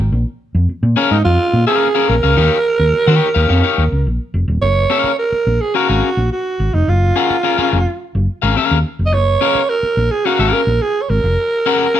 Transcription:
0.12 A#1
0.55 F2
0.69 muted fingered electric bass stroke
0.83 A#2
0.96 C#4 G#4 A#4 F5
1.11 G#2 D#4
1.25 F2 F4
1.53 A#2
1.67 C#4 G#4 A#4 F5
1.95 C#4 G#4 A#4 F5
2.09 A#1 A#4
2.23 C#2 C#4 G#4 A#4 F5
2.37 D#2 D#4 G4 C#5 F5
2.79 D#2
2.93 muted fingered electric bass stroke
3.07 D#3 D#4 G4 C#5 G5
3.35 D#2 D#4 G4 C#5 F5
3.49 F2 D#4 G4 C#5 F5
3.63 D#4 G4 C#5 F5
3.78 D#2
3.92 C#2
4.06 A#1
4.34 F1
4.48 D#1
4.62 F#1 C#5
4.90 C#4 G#4 A#4 F5
5.04 muted fingered electric bass stroke
5.19 A#4
5.32 muted fingered electric bass stroke
5.47 A#1
5.61 G#4
5.75 C#4 F#4 G#4 A#4 F5
5.88 G#1 C#4 G#4 A#4 F5
6.17 A#1
6.32 F#4
6.60 G#1
6.74 F1 D#4
6.88 F#1 F4
7.16 C#4 G#4 A#4 F#5
7.30 muted fingered electric bass stroke
7.43 C#4 G#4 A#4 F5
7.58 C#4 G#4 A#4 F5, muted fingered electric bass stroke
7.73 F1
8.15 F#1
8.42 G#1 C#4 G#4 A#4 F5
8.56 C#4 G#4 A#4 F5, muted fingered electric bass stroke
8.71 D#2
8.99 F1
9.06 D#5
9.13 F#1 C#5
9.41 C#4 G#4 A#4 F5
9.55 muted fingered electric bass stroke
9.69 A#4
9.83 muted fingered electric bass stroke
9.97 A#1
10.11 G#4
10.25 C#4 F#4 G#4 A#4 F5
10.39 G#1 C#4 G#4 A#4 F5
10.53 A#4
10.67 A#1
10.82 G#4
11.02 C#5
11.10 G#1 A#4
11.24 F1
11.66 C#4 G#4 A#4 F#5
11.94 C#4 G#4 A#4 F5

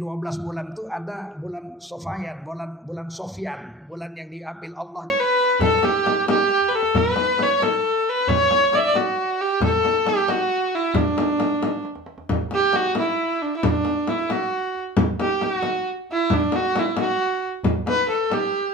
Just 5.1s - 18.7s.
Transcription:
Already playing: C#5
5.19 B4
5.59 A4, tombak dum, frame drum
5.82 G4, tombak tek, frame drum
6.04 tombak tek, frame drum
6.26 G4, tombak tek, frame drum
6.48 tombak tek
6.60 tombak ka
6.68 B4, tombak tek
6.75 A4
6.82 tombak ka
6.94 B4, tombak dum, frame drum
7.05 tombak ka
7.16 tombak tek, frame drum
7.38 tombak tek, frame drum
7.43 C#5
7.49 tombak ka
7.60 A4, tombak tek, frame drum
8.09 B4
8.27 C#5, tombak dum, frame drum
8.51 tombak tek, frame drum
8.72 D5, tombak tek, frame drum
8.76 E5
8.83 D5, tombak ka
8.94 F#4, tombak tek, frame drum
9.41 G4
9.60 A4, tombak dum, frame drum
9.72 tombak ka
9.83 tombak tek, frame drum
10.05 G4, tombak tek, frame drum
10.17 tombak ka
10.28 F#4, tombak tek, frame drum
10.74 E4
10.94 D4, tombak dum, frame drum
11.17 tombak tek, frame drum
11.39 tombak tek, frame drum
11.50 tombak ka
11.62 tombak tek, frame drum
11.85 tombak tek
11.95 tombak ka
12.06 tombak tek
12.18 tombak ka
12.29 frame drum, tombak dum
12.51 G4, tombak tek, frame drum
12.73 F#4, tombak tek, frame drum
12.86 tombak ka
12.95 E4, tombak tek, frame drum
13.41 D4, tombak ka
13.57 E4
13.63 D4, frame drum, tombak dum
13.85 tombak tek, frame drum
14.07 E4, tombak tek, frame drum
14.19 tombak ka
14.29 F#4, tombak tek, frame drum
14.75 tombak ka
14.97 frame drum, tombak dum
15.19 G4, tombak tek, frame drum
15.41 G4, tombak tek, frame drum
15.54 F#4, tombak ka
15.63 tombak tek, frame drum
16.09 E4, tombak ka
16.30 D4, frame drum, tombak dum
16.52 F#4, tombak tek, frame drum
16.76 E4, frame drum
16.97 F#4, tombak tek, frame drum
17.43 tombak ka
17.63 tombak dum, frame drum
17.75 tombak ka
17.86 B4, tombak tek, frame drum
18.09 A4, tombak tek
18.20 tombak ka
18.30 G4, tombak tek, frame drum

